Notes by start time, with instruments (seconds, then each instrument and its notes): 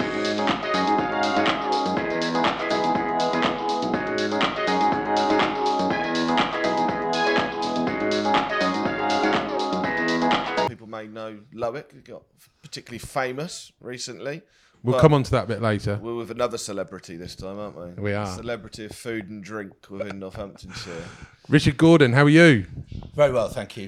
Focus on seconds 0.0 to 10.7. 0.00 fingered electric bass G#2, tine electric piano G#3 C#4 D#4 F#4 G#4, clean electric guitar F#4 G#4 C#5 D#5, kick, crash, tambourine, shaker
0.13 fingered electric bass G#2, closed hi-hat
0.25 open hi-hat, tambourine, shaker
0.38 tine electric piano G#3 C#4 D#4 F#4 G#4, closed hi-hat, tambourine, shaker
0.49 kick, clap, tambourine, shaker
0.62 clean electric guitar F#4 G#4 C#5 D#5, analog polysynth D#5, closed hi-hat, tambourine
0.74 fingered electric bass F#2, tine electric piano G#3 C#4 D#4 F#4 G#4, open hi-hat, tambourine, shaker
0.87 fingered electric bass G#2, closed hi-hat, tambourine, shaker
0.98 fingered electric bass G#2, clean electric guitar F#4 G#4 C#5 D#5, analog polysynth F5, kick, tambourine, shaker
1.11 tine electric piano G#3 C#4 D#4 F#4 G#4, closed hi-hat
1.23 muted clean electric guitar stroke, open hi-hat, tambourine, shaker
1.36 fingered electric bass G#2, clean electric guitar F#4 G#4 C#5 D#5, closed hi-hat, tambourine, shaker
1.47 fingered electric bass G#2, kick, clap, tambourine, shaker
1.62 tambourine
1.72 muted clean electric guitar stroke, open hi-hat, tambourine, shaker
1.85 fingered electric bass F#2, closed hi-hat, tambourine, shaker
1.96 fingered electric bass E2, tine electric piano G#3 B3 G#4, clean electric guitar E4 G#4 B4 D#5, kick, tambourine, shaker
2.10 fingered electric bass E2, closed hi-hat, tambourine
2.22 open hi-hat, tambourine, shaker
2.34 tine electric piano G#3 B3 D#4 E4 G#4, closed hi-hat, tambourine, shaker
2.46 kick, clap, tambourine, shaker
2.59 clean electric guitar E4 G#4 B4 D#5, clap, closed hi-hat, tambourine
2.70 fingered electric bass B1, tine electric piano G#3 B3 D#4 E4 G#4, open hi-hat, tambourine, shaker
2.84 fingered electric bass E2, closed hi-hat, tambourine, shaker
2.95 fingered electric bass E2, tine electric piano G#3 B3 E4 G#4 D#5, clean electric guitar E4 G#4 B4 F#5, kick, tambourine, shaker
3.09 closed hi-hat
3.20 muted clean electric guitar stroke, open hi-hat, tambourine, shaker
3.33 fingered electric bass E2, clean electric guitar E4 G#4 B4 D#5, closed hi-hat, tambourine, shaker
3.44 fingered electric bass E2, kick, clap, tambourine, shaker
3.58 tambourine
3.69 muted clean electric guitar stroke, muted fingered electric bass stroke, open hi-hat, tambourine, shaker
3.82 fingered electric bass B1, closed hi-hat, tambourine, shaker
3.93 fingered electric bass G#2, tine electric piano G#3 C#4 D#4 F#4 G#4, clean electric guitar F#4 G#4 C#5 D#5, kick, tambourine, shaker
4.07 fingered electric bass G#2, closed hi-hat
4.18 open hi-hat, tambourine, shaker
4.31 tine electric piano G#3 C#4 D#4 F#4 G#4, closed hi-hat, tambourine, shaker
4.42 kick, clap, tambourine, shaker
4.56 clean electric guitar F#4 G#4 C#5 D#5, analog polysynth D#5, closed hi-hat, tambourine
4.67 fingered electric bass F#2, tine electric piano G#3 C#4 D#4 F#4 G#4, open hi-hat, tambourine, shaker
4.81 fingered electric bass G#2, closed hi-hat, tambourine, shaker
4.92 fingered electric bass G#2, clean electric guitar F#4 G#4 C#5 F#5, kick, tambourine, shaker
5.05 tine electric piano G#3 C#4 D#4 F#4 G#4, closed hi-hat
5.16 muted clean electric guitar stroke, open hi-hat, tambourine, shaker
5.30 fingered electric bass G#2, clean electric guitar F#4 G#4 C#5 D#5, closed hi-hat, tambourine, shaker
5.41 fingered electric bass G#2, kick, clap, tambourine, shaker
5.55 tambourine
5.66 muted clean electric guitar stroke, open hi-hat, tambourine, shaker
5.79 fingered electric bass F#2, closed hi-hat, tambourine, shaker
5.90 fingered electric bass E2, tine electric piano G#3 B3 D#4 E4 G#4, clean electric guitar E4 G#4 B4 D#5, analog polysynth G#5, kick, tambourine, shaker
6.04 fingered electric bass E2, closed hi-hat, tambourine
6.15 open hi-hat, tambourine, shaker
6.28 tine electric piano G#3 B3 D#4 E4 G#4, closed hi-hat, tambourine, shaker
6.39 kick, clap, tambourine, shaker
6.53 clean electric guitar E4 G#4 B4 D#5, clap, closed hi-hat, tambourine
6.64 fingered electric bass B1, tine electric piano G#3 B3 D#4 E4 G#4, open hi-hat, tambourine, shaker
6.77 fingered electric bass E2, closed hi-hat, tambourine, shaker
6.88 fingered electric bass E2, tine electric piano G#3 B3 E4 G#4 D#5, clean electric guitar E4 G#4 B4 D#5, kick, tambourine, shaker
7.02 closed hi-hat
7.13 analog polysynth G#5, muted clean electric guitar stroke, open hi-hat, tambourine, shaker
7.26 clean electric guitar E4 G#4 B4 C#5, muted fingered electric bass stroke, closed hi-hat, tambourine, shaker
7.38 fingered electric bass B1, kick, clap, tambourine, shaker
7.52 tambourine
7.62 fingered electric bass E1, muted clean electric guitar stroke, open hi-hat, tambourine, shaker
7.76 fingered electric bass E2, closed hi-hat, tambourine, shaker
7.87 fingered electric bass G#2, tine electric piano G#3 C#4 D#4 F#4 G#4, clean electric guitar F#4 G#4 C#5 D#5, kick, tambourine, shaker
8.00 fingered electric bass G#2, closed hi-hat
8.11 open hi-hat, tambourine, shaker
8.25 tine electric piano G#3 C#4 D#4 F#4 G#4, closed hi-hat, tambourine, shaker
8.36 kick, clap, tambourine, shaker
8.49 clean electric guitar F#4 G#4 C#5 D#5, analog polysynth D#5, closed hi-hat, tambourine
8.60 fingered electric bass F#2, tine electric piano G#3 C#4 D#4 F#4 G#4, open hi-hat, tambourine, shaker
8.74 fingered electric bass G#2, closed hi-hat, tambourine, shaker
8.85 fingered electric bass G#2, clean electric guitar F#4 G#4 C#5 F5, analog polysynth F5, kick, tambourine, shaker
8.98 tine electric piano G#3 C#4 D#4 F#4 G#4, closed hi-hat
9.09 muted clean electric guitar stroke, open hi-hat, tambourine, shaker
9.23 fingered electric bass G#2, clean electric guitar F#4 G#4 C#5 F#5, closed hi-hat, tambourine, shaker
9.34 fingered electric bass G#2, kick, clap, tambourine, shaker
9.49 tambourine
9.59 muted clean electric guitar stroke, open hi-hat, tambourine, shaker
9.73 fingered electric bass F#2, closed hi-hat, tambourine, shaker
9.83 fingered electric bass E2, tine electric piano G#3 B3 D#4 E4 G#4, clean electric guitar E4 G#4 B4 D#5, kick, tambourine, shaker
9.97 fingered electric bass E2, closed hi-hat, tambourine
10.08 open hi-hat, tambourine, shaker
10.22 tine electric piano G#3 B3 D#4 E4 G#4, closed hi-hat, tambourine, shaker
10.33 kick, clap, tambourine, shaker
10.46 clean electric guitar E4 G#4 B4 F#5, clap, closed hi-hat, tambourine
10.57 fingered electric bass B1, tine electric piano G#3 B3 D#4 E4 G#4, clean electric guitar A#5, open hi-hat, tambourine, shaker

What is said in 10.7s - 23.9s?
people may know Lowick. It got particularly famous recently. We'll But come on to that a bit later. We're with another celebrity this time, aren't we? We are. Celebrity of food and drink within Northamptonshire. Richard Gordon, how are you? Very well, thank you.